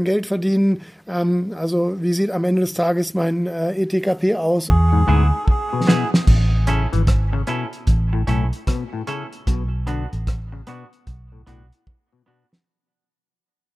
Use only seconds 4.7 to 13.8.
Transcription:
4.70 5.03 E2 loud
4.70 5.46 G#4 loud
4.93 5.02 G#2 medium
5.07 5.30 D2 medium
5.07 5.23 G#2 medium
5.07 5.26 B3 medium
5.07 5.26 E4 medium
5.07 5.27 G#4 medium
5.44 5.48 A4 medium
5.44 kick loud
5.50 6.10 G#4 medium
5.73 5.82 B2 medium
5.87 6.03 B2 medium
5.87 6.06 B3 medium
5.87 6.06 E4 medium
5.87 6.07 G#4 medium
5.87 snare loud
6.14 snare medium
6.27 6.85 A1 loud
6.27 kick loud
6.27 crash medium
6.67 6.83 C#3 medium
6.67 6.86 C#4 medium
6.67 6.86 E4 medium
6.67 6.87 A4 medium
6.67 closed hi-hat medium
6.93 7.41 G#1 medium
6.93 7.02 E3 medium
6.93 closed hi-hat medium
7.07 kick loud
7.07 cross-stick loud
7.07 closed hi-hat medium
7.33 7.42 C#3 medium
7.33 muted clean electric guitar stroke soft
7.47 7.63 B2 medium
7.47 7.66 C#4 medium
7.47 7.66 E4 medium
7.47 7.67 A4 medium
7.47 closed hi-hat medium
7.73 closed hi-hat soft
7.87 8.23 A1 loud
7.87 kick loud
7.87 closed hi-hat medium
8.13 8.22 A2 medium
8.13 muted clean electric guitar stroke soft
8.27 8.50 B1 medium
8.27 8.43 A2 medium
8.27 8.46 C#4 medium
8.27 8.46 E4 medium
8.27 8.46 A4 medium
8.27 closed hi-hat medium
8.53 closed hi-hat medium
8.67 8.83 B2 medium
8.67 kick loud
8.67 cross-stick loud
8.67 closed hi-hat medium
8.93 9.02 A2 medium
9.07 9.23 C#3 medium
9.07 9.26 C#4 medium
9.07 9.26 E4 medium
9.07 9.26 A4 medium
9.07 closed hi-hat medium
9.33 closed hi-hat medium
9.47 10.05 B1 loud
9.47 9.63 B2 medium
9.47 kick loud
9.47 closed hi-hat loud
9.87 10.03 D3 medium
9.87 10.05 B3 medium
9.87 10.06 D4 medium
9.87 10.06 F#4 medium
9.87 closed hi-hat medium
10.13 10.61 A1 medium
10.13 closed hi-hat medium
10.27 kick loud
10.27 cross-stick loud
10.27 closed hi-hat medium
10.52 10.62 C#3 medium
10.52 muted clean electric guitar stroke soft
10.67 10.83 B2 medium
10.67 10.85 B3 medium
10.67 10.86 D4 medium
10.67 10.86 F#4 loud
10.67 closed hi-hat medium
10.93 closed hi-hat soft
11.07 11.42 B1 loud
11.07 kick loud
11.07 closed hi-hat medium
11.32 11.42 A2 medium
11.47 11.69 B1 medium
11.47 11.63 A2 medium
11.47 11.65 B3 medium
11.47 11.66 D4 medium
11.47 11.66 F#4 medium
11.47 closed hi-hat medium
11.72 closed hi-hat soft
11.87 kick loud
12.12 12.22 B2 medium
12.26 12.43 B2 medium
12.26 12.45 B3 medium
12.26 12.46 D4 medium
12.26 12.46 F#4 medium
12.52 muted clean electric guitar stroke medium
12.52 snare medium

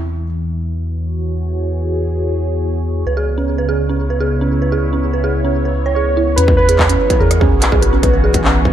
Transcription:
0.00 3.05 E2 medium
0.00 3.07 E3 medium
0.00 8.72 B3 medium
0.00 0.90 E4 medium
0.46 4.31 F#4 medium
0.91 8.72 C#5 medium
1.03 4.39 G#4 medium
3.07 6.36 C#2 medium
3.07 6.38 C#3 medium
3.07 3.13 B4 medium
3.17 3.27 G#4 loud
3.38 3.44 C#4 medium
3.50 7.35 E4 medium
3.58 3.65 B4 medium
3.69 3.78 G#4 loud
3.89 3.96 C#4 medium
4.10 4.17 B4 medium
4.20 4.30 G#4 loud
4.41 4.48 C#4 medium
4.62 4.68 B4 medium
4.72 4.82 G#4 loud
4.93 4.99 C#4 medium
5.13 5.20 B4 medium
5.24 5.34 G#4 loud
5.45 5.51 C#4 medium
5.65 5.72 B4 medium
5.86 5.90 C#5 medium
5.95 6.03 G#4 medium
5.95 6.38 C#5 loud
6.17 6.27 E4 loud
6.36 6.96 E2 loud
6.36 8.72 E3 medium
6.36 6.44 C#4 medium
6.36 6.56 B4 loud
6.36 closed hi-hat medium
6.48 kick loud
6.57 7.22 B4 loud
6.57 6.65 B4 medium
6.69 6.78 G#4 loud
6.69 closed hi-hat medium
6.79 kick loud
6.79 clap loud
6.89 6.96 C#4 medium
6.89 closed hi-hat medium
7.10 7.17 B4 medium
7.10 kick loud
7.10 closed hi-hat medium
7.19 7.53 E2 medium
7.19 8.72 F#4 medium
7.19 7.30 G#4 loud
7.19 7.39 A#4 medium
7.31 cross-stick medium
7.31 closed hi-hat medium
7.40 7.48 C#4 medium
7.40 7.79 G#4 medium
7.40 kick loud
7.51 8.72 B1 medium
7.51 8.72 G#4 medium
7.62 7.68 B4 medium
7.62 clap loud
7.62 closed hi-hat loud
7.72 7.82 G#4 loud
7.72 kick loud
7.81 8.60 B4 medium
7.81 cross-stick soft
7.81 closed hi-hat medium
7.93 7.99 C#4 medium
8.03 kick loud
8.03 closed hi-hat medium
8.14 8.20 B4 medium
8.24 8.34 G#4 loud
8.34 kick loud
8.34 closed hi-hat medium
8.45 8.51 C#4 medium
8.45 clap loud
8.65 8.72 B4 medium
8.65 kick loud

